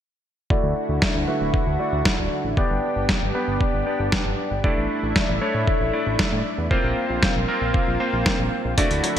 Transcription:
0.50 analog synth pad D3 D4 E4 F#4, electric grand piano A3 E4 F#4 D5, kick
0.63 analog synth bass D2
0.89 analog synth bass D2
1.02 kick, snare
1.15 analog synth bass D2
1.28 electric grand piano A3 E4 F#4 B4
1.41 analog synth bass D1
1.54 kick
1.67 analog synth bass D2
1.79 electric grand piano A3 E4 F#4 D5
1.93 analog synth bass D2
2.05 kick, snare
2.19 analog synth bass D1
2.44 analog synth bass A1
2.57 electric grand piano B3 D4 G4 D5, analog synth pad B3 G4, kick
2.70 analog synth bass G1
2.96 analog synth bass G1
3.09 kick, snare
3.22 analog synth bass G1
3.35 electric grand piano B3 D4 G4 B4
3.48 analog synth bass G1
3.61 kick
3.74 analog synth bass G1
3.86 electric grand piano B3 D4 G4 D5
3.99 analog synth bass G1
4.12 kick, snare
4.25 analog synth bass G1
4.51 analog synth bass G1
4.64 electric grand piano A3 D4 E4 D5, analog synth pad A3 E4, kick
4.77 analog synth bass A1
5.03 analog synth bass A1
5.16 kick, snare
5.29 analog synth bass A1
5.41 electric grand piano A3 D4 E4 C#5
5.55 analog synth bass A2
5.67 kick
5.81 analog synth bass A1
5.93 electric grand piano A3 D4 E4 D5
6.06 analog synth bass A1
6.19 kick, snare
6.32 analog synth bass A2
6.58 analog synth bass E2
6.71 electric grand piano A#3 C4 F4 C5, analog synth pad A#3 C4 F4, kick
6.84 analog synth bass A#1
7.10 analog synth bass A#1
7.23 kick, snare
7.36 analog synth bass A#1
7.48 electric grand piano A#3 C4 F4 A#4
7.62 analog synth bass A#1
7.74 kick
7.87 analog synth bass A#1
8.00 electric grand piano A#3 C4 F4 C5
8.13 analog synth bass A#1
8.26 kick, snare
8.39 analog synth bass A#1
8.65 analog synth bass A#1
8.78 synth arpeggio sound D3, analog synth pad D3 A3 E4 F#4, electric grand piano A3 E4 F#4 D5, kick, closed hi-hat
8.91 analog synth bass D2, closed hi-hat
9.04 synth arpeggio sound F#3, closed hi-hat

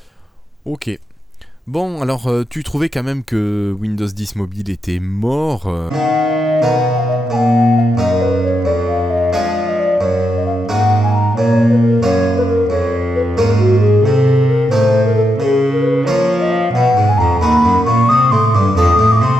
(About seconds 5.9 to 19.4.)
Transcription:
5.93 cello D#3, harpsichord D#3, flute F#5
6.29 flute F5
6.41 flute D#5
6.62 harpsichord B2 D#4 A#4, cello B2, flute F#5
6.98 flute F5
7.09 flute D#5
7.30 cello A#2, harpsichord A#2, flute G#5
7.36 flute F#5
7.78 flute F5
7.97 harpsichord F#2 D#4 A#4, cello F#2, flute D#5
8.22 flute B4
8.43 flute C#5
8.65 cello F2, harpsichord F2, flute D5
8.88 flute F5
9.10 flute D#5
9.33 cello F3, harpsichord F3 G#3 D4 G#4, flute F5
9.69 flute D#5
9.79 flute D5
10.01 harpsichord F#2, cello F#2, flute C#5
10.37 flute D#5
10.46 flute F5
10.69 cello G#2, harpsichord G#2 A#3 D#4 F#4, flute F#5
11.03 flute G#5
11.13 flute A#5
11.36 cello A#2, harpsichord A#2, flute C#5
11.71 flute B4
11.80 flute A#4
12.02 harpsichord F#2 A#3 C#4 F4, cello F#2, flute C#5
12.38 flute B4
12.47 flute A#4
12.70 cello F2, harpsichord F2, flute C#5
13.16 flute B4
13.37 cello G#2, harpsichord G#2 A#3 C#4 F4, flute A#4
13.59 flute F#4
13.80 flute G#4
14.04 cello C3, harpsichord C3, flute A4
14.48 flute A#4
14.71 cello A2, harpsichord A2 A3 D#4, flute C5
15.06 flute A#4
15.16 flute A4
15.39 cello C#3, harpsichord C#3, flute A#4
15.44 flute G#4
15.73 flute A#4
15.82 flute B4
16.05 cello F3, harpsichord F3 A#3 C#4 F4, flute C#5
16.41 flute D#5
16.51 flute F5
16.73 cello B2, harpsichord B2, flute F#5
16.96 cello G#2, harpsichord G#2
17.09 flute G#5
17.18 cello F2, harpsichord F2, flute A#5
17.40 harpsichord D#2 D#4 F#4, cello D#2, flute B5
17.64 cello F#2, harpsichord F#2
17.85 cello A#2, harpsichord A#2, flute C#6
18.08 cello C3, harpsichord C3, flute D#6
18.31 cello A2, harpsichord A2, flute C6
18.53 cello G2, harpsichord G2, flute D6
18.76 cello F2, harpsichord F2 F4 A4, flute D#6
18.99 cello A2, harpsichord A2
19.12 flute D6
19.22 cello C3, harpsichord C3, flute C6

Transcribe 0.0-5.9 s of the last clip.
Ok. Bon, alors tu trouvais quand même que Windows 10 Mobile était mort.